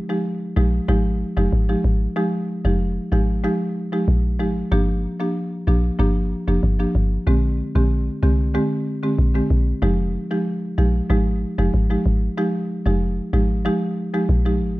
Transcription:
0.09 F3 G#3 D#4 G4
0.56 A#1 F3 G#3 D#4 G4
0.88 G#1 F3 G#3 D#4 G4
1.37 F1 F3 G#3 D#4 G4
1.53 G#1
1.69 F3 G#3 D#4 G4
1.84 G#1
2.16 F3 G#3 D#4 G4
2.65 F1 F3 G#3 D#4 G4
3.12 G#1 F3 G#3 D#4 G4
3.44 F3 G#3 D#4 G4
3.92 F3 G#3 D#4 G4
4.08 A#1
4.40 G#1 F3 G#3 D#4 G4
4.71 G1 F3 A#3 D4 G4
5.20 F3 A#3 D4 G4
5.67 A#1 F3 A#3 D4 G4
5.99 G1 F3 A#3 D4 G4
6.48 F1 F3 A#3 D4 G4
6.63 G1
6.80 F3 A#3 D4 G4
6.95 G1
7.27 A#1 D3 G#3 C4 G4
7.75 A#1 D3 G#3 C4 G4
8.22 C2 D3 G#3 C4 G4
8.54 D3 G#3 C4 G4
9.03 D3 G#3 C4 G4
9.19 A#1
9.35 D3 G#3 C4 G4
9.50 A#1
9.82 F1 F3 G#3 D#4 G4
10.31 F3 G#3 D#4 G4
10.78 A#1 F3 G#3 D#4 G4
11.10 G#1 F3 G#3 D#4 G4
11.58 F1 F3 G#3 D#4 G4
11.74 G#1
11.90 F3 G#3 D#4 G4
12.06 G#1
12.37 F3 G#3 D#4 G4
12.86 F1 F3 G#3 D#4 G4
13.33 G#1 F3 G#3 D#4 G4
13.65 F3 G#3 D#4 G4
14.14 F3 G#3 D#4 G4
14.29 A#1
14.46 F3 G#3 D#4 G4
14.61 G#1

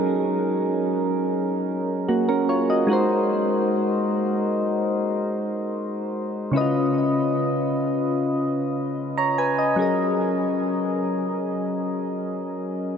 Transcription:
Already playing: F#3 C#4 D#4 G#4 A#4
2.09 A#3 F#4
2.29 C#4 A#4
2.49 F4 C#5
2.70 F#4 D#5
2.87 G#3 D#4 F#4
2.92 A#4 C5
6.52 C#3 C#4 E4
6.56 B4 D#5
6.61 F4
9.18 C#5 A#5
9.38 B4 G#5
9.59 D#5
9.76 F#3 C#4 G#4
9.80 A#4 D#5

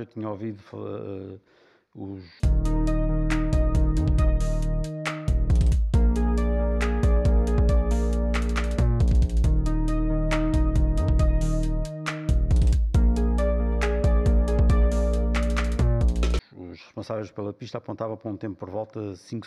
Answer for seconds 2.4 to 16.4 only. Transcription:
2.43 D#1 D#3, kick, closed hi-hat
2.65 D#4, closed hi-hat
2.87 D#5, closed hi-hat
3.09 D#3
3.30 D#4, clap, closed hi-hat
3.53 D#1 D#5, kick, closed hi-hat
3.75 D#1 D#3, kick, closed hi-hat
3.97 F#2 D#4, closed hi-hat
4.08 D#1, kick
4.18 D#5, kick, closed hi-hat
4.40 D#3, open hi-hat
4.62 closed hi-hat
4.84 closed hi-hat
5.06 clap, closed hi-hat
5.28 D#1, kick, closed hi-hat
5.50 A#1, kick, closed hi-hat
5.56 closed hi-hat
5.61 kick, closed hi-hat
5.66 closed hi-hat
5.72 kick, closed hi-hat
5.94 A#1 A#3, kick, closed hi-hat
6.16 G#4, closed hi-hat
6.37 D5, closed hi-hat
6.59 A#3
6.81 G#4, clap, closed hi-hat
7.03 A#1 D5, kick, closed hi-hat
7.25 A#1 A#3, kick, closed hi-hat
7.47 G#4, closed hi-hat
7.58 A#1, kick
7.69 D5, kick, closed hi-hat
7.91 A#3, open hi-hat
8.13 closed hi-hat
8.35 clap, closed hi-hat
8.42 closed hi-hat
8.49 closed hi-hat
8.57 clap, closed hi-hat
8.64 closed hi-hat
8.71 closed hi-hat
8.78 A#2, kick, closed hi-hat
9.00 A#1, kick, closed hi-hat
9.08 kick, closed hi-hat
9.15 closed hi-hat
9.22 kick, closed hi-hat
9.29 closed hi-hat
9.37 closed hi-hat
9.44 D#1 D#3, kick, closed hi-hat
9.66 D#4, closed hi-hat
9.88 D#5, closed hi-hat
10.10 D#3
10.31 D#4, clap, closed hi-hat
10.53 D#1 D#5, kick, closed hi-hat
10.76 D#1 D#3, kick, closed hi-hat
10.97 F#2 D#4, closed hi-hat
11.08 D#1, kick
11.19 D#5, kick, closed hi-hat
11.41 D#3, open hi-hat
11.63 closed hi-hat
11.85 closed hi-hat
12.07 clap, closed hi-hat
12.29 D#1, kick, closed hi-hat
12.51 A#1, kick, closed hi-hat
12.56 closed hi-hat
12.62 kick, closed hi-hat
12.67 closed hi-hat
12.73 kick, closed hi-hat
12.94 A#1 A#3, kick, closed hi-hat
13.16 G#4, closed hi-hat
13.38 D5, closed hi-hat
13.60 A#3
13.82 G#4, clap, closed hi-hat
14.04 A#1 D5, kick, closed hi-hat
14.26 A#1 A#3, kick, closed hi-hat
14.48 G#4, closed hi-hat
14.59 A#1, kick
14.69 A#1 D5, kick, closed hi-hat
14.91 A#3, open hi-hat
15.13 closed hi-hat
15.35 clap, closed hi-hat
15.43 closed hi-hat
15.50 closed hi-hat
15.57 clap, closed hi-hat
15.64 closed hi-hat
15.72 closed hi-hat
15.79 A#2, kick, closed hi-hat
16.01 A#1, kick, closed hi-hat
16.08 closed hi-hat
16.16 closed hi-hat
16.23 snare, closed hi-hat
16.30 snare, closed hi-hat

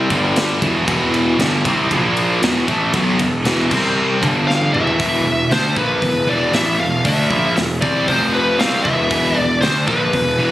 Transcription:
Already playing: C3
0.10 G1 G2 D3 G3, kick, ride
0.36 snare, ride
0.61 E1 E2 B2 E3, kick, ride
0.88 E1 E2 B2 E3, kick, ride
1.14 ride
1.39 G1 G2 D3 G3, snare, ride
1.65 C2 C3 G3 C4, kick, ride
1.91 A#1 A#2 F3 A#3, kick, ride
2.17 ride
2.42 E1 E2 B2 E3, snare, ride
2.67 A1 A2 E3 A3, kick, ride
2.94 B1 B2 F#3 B3, kick, ride
3.19 E1 E2 B2, kick, ride
3.44 E1 E2 B2 E3, snare, ride
3.69 C2 C3 G3 C4, kick, crash
4.21 G1 G2 D3 G3, kick, ride
4.48 F5, snare
4.62 high tom
4.73 E1 E2 B2 E3 E5, mid tom
4.87 floor tom
4.98 E1 E2 B2 E3, kick, open hi-hat
5.24 E1 E2 B2
5.50 D2 D3 A3 D4 C5, snare, open hi-hat
5.76 A#1 A#2 F3 A#3 B4, kick
6.02 E1 E2 B2, kick, open hi-hat
6.27 E1 E2 B2 E3 D5
6.52 A1 A2 E3 A3 E5, snare, open hi-hat
6.78 E1 E2 B2 F5
7.04 D2 D3 A3 D4 E5, kick, open hi-hat
7.30 A#1 A#2 F3 A#3, kick
7.55 E1 E2 B2, snare, open hi-hat
7.82 C2 C3 G3 C4 D5, kick
8.08 F1 F2 C3 F3 C5, kick, open hi-hat
8.34 B4
8.58 C2 C3 G3 C4 F5, snare, open hi-hat
8.84 E1 E2 B2 E3 E5, kick
9.11 E1 E2 B2 E3, kick, open hi-hat
9.36 E1 E2 B2 D5
9.60 D2 D3 A3 D4 C5, snare, open hi-hat
9.87 A#1 A#2 F3 A#3 B4, kick
10.12 E1 E2 B2, kick, open hi-hat
10.37 E1 E2 B2 E3

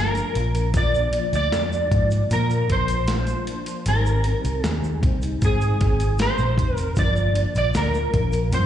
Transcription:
Already playing: G1 D3 F3
0.00 A#3 D4 A#4
0.15 closed hi-hat, shaker
0.35 A#1 F3 A#3 D4, closed hi-hat
0.55 closed hi-hat, shaker
0.74 A#2 D3 F3 A#3 D4 D5, kick, closed hi-hat, shaker
0.95 shaker
1.12 F3 A#3 D4, closed hi-hat
1.33 D2 D5, closed hi-hat, shaker
1.51 F2 D3 F3 A#3, snare, closed hi-hat, shaker
1.55 D4
1.73 shaker
1.90 G#2 F3 A#3 D4, kick, closed hi-hat
2.11 closed hi-hat, shaker
2.29 A#2 D3 F3 A#3 D4 A#4, closed hi-hat, shaker
2.50 closed hi-hat, shaker
2.68 A#1 F3 A#3 D4 C5, kick, closed hi-hat
2.88 closed hi-hat, shaker
3.08 D3 F3 A#3 D4, snare, closed hi-hat, shaker
3.27 closed hi-hat, shaker
3.46 F3 A#3 D4, closed hi-hat
3.66 closed hi-hat, shaker
3.86 G#1 G#2 D#3 G3 C4 D#4 A#4, closed hi-hat, shaker
4.06 shaker
4.24 C4 D#4, closed hi-hat
4.28 G3
4.44 C2, closed hi-hat, shaker
4.63 D#2 D#3 G3 C4 D#4 G#4, snare, closed hi-hat, shaker
4.84 shaker
5.01 C2 G3 C4 D#4, kick, closed hi-hat
5.22 closed hi-hat, shaker
5.41 G#2 D#3 C4 D#4 G#4, kick, closed hi-hat, shaker
5.61 closed hi-hat, shaker
5.79 G#1 C4 D#4, kick, snare, closed hi-hat
6.00 closed hi-hat, shaker
6.18 D#3 G3 C4 D#4 C5, snare, closed hi-hat, shaker
6.38 A#1, shaker
6.56 F1 G3 C4 D#4, kick, closed hi-hat
6.75 A#4, closed hi-hat, shaker
6.96 G1 G2 D3 F3 A#3 D4 D5, kick, closed hi-hat, shaker
7.16 shaker
7.34 F3 A#3 D4, closed hi-hat
7.55 A#1 D5, closed hi-hat, shaker
7.73 D2 D3 F3 A#3 D4 A#4, snare, closed hi-hat, shaker
7.94 shaker
8.12 A#1 F3 A#3 D4, kick, closed hi-hat
8.32 closed hi-hat, shaker
8.51 G2 D3 F3 A#3 D4 C5, closed hi-hat, shaker

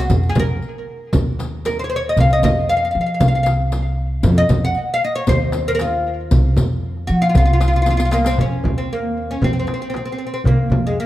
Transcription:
0.00 F#4
0.10 F2, riq, frame drum, darbuka dum
0.23 riq, darbuka ka
0.29 G#4
0.35 F2, riq, frame drum, darbuka dum
0.40 A#4
0.50 darbuka ka
0.62 riq
0.75 darbuka ka
0.88 darbuka ka
1.13 D#2, riq, frame drum, darbuka dum
1.39 riq, darbuka tek, frame drum
1.65 A#4, riq, darbuka tek, frame drum
1.79 C5
1.84 C#5
1.90 C5
1.96 C#5
2.09 D#5
2.17 C2 F5, riq, darbuka dum, frame drum
2.30 D#5, riq
2.42 F2 D#5, riq, darbuka dum, frame drum
2.57 darbuka ka
2.69 F5, riq
2.77 F5
2.83 F5, darbuka ka
2.91 F5
2.95 F3, darbuka ka
3.01 F5
3.06 F5
3.14 F5
3.20 C2 F5, riq, darbuka dum, frame drum
3.28 F5
3.35 F5
3.43 F5, riq, darbuka tek, frame drum
3.72 riq, darbuka tek, frame drum
4.23 F2, riq, frame drum, darbuka dum
4.36 D#5, riq, darbuka ka
4.49 F2, riq, frame drum, darbuka dum
4.65 F#5
4.75 riq
4.89 darbuka ka
4.94 F5
5.02 D#5, darbuka ka
5.15 C#5
5.27 D#2 C5, riq, darbuka dum, frame drum
5.52 riq, darbuka tek, frame drum
5.68 A#4 C5
5.75 A#4
5.79 F4, riq, darbuka tek, frame drum
6.31 C2, riq, darbuka dum, frame drum
6.44 darbuka ka
6.57 F2, riq, frame drum, darbuka dum
6.83 darbuka ka
6.97 darbuka ka
7.07 F3 F#4, riq
7.22 F4, riq, darbuka ka
7.29 F4
7.35 C2 F4, riq, frame drum, darbuka dum
7.46 F4
7.53 F4
7.61 F4, riq, darbuka tek, frame drum
7.68 F4
7.73 F4, riq
7.82 F4
7.86 riq, darbuka tek, frame drum
7.90 F4
7.97 F4, riq, darbuka ka
8.05 F4
8.11 A#3 F4, riq, darbuka tek
8.25 C4, riq, darbuka ka
8.38 F2 C#4, darbuka dum, frame drum
8.64 D#2, darbuka dum, frame drum
8.77 C4, darbuka ka
8.90 A#3, darbuka ka
9.29 C#4, darbuka ka
9.42 F2 C4, darbuka dum, frame drum
9.53 C4
9.59 C4
9.67 C4, darbuka tek, frame drum
9.74 C4
9.82 C4
9.90 C4
9.94 C4, darbuka tek, frame drum
10.05 C4
10.12 C4
10.18 C4, darbuka ka
10.27 C4
10.34 C4
10.44 C2 A#3, darbuka dum, frame drum
10.70 F2, darbuka dum, frame drum
10.84 G#3, darbuka ka
10.98 A#3, darbuka ka

